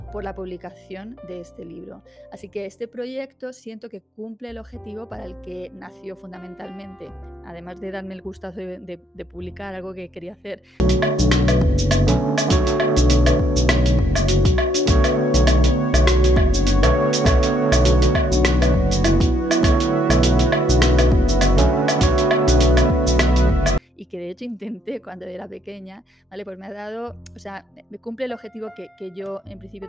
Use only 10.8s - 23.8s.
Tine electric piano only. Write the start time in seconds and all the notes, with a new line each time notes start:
Already playing: D3 A3 C#5
12.07 D3 A3 C#4
12.48 D3 A3 C#5
14.86 D3 A3
14.90 C#5
16.82 D3 A3 C#5
17.24 D3 A3
17.28 C#5
19.61 D3 A3 C#5
21.57 D3 A3 C#4
21.99 D3 A3 C#5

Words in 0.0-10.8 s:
por la publicación de este libro. Así que este proyecto siento que cumple el objetivo para el que nació fundamentalmente. Además de darme el gustazo de, publicar algo que quería hacer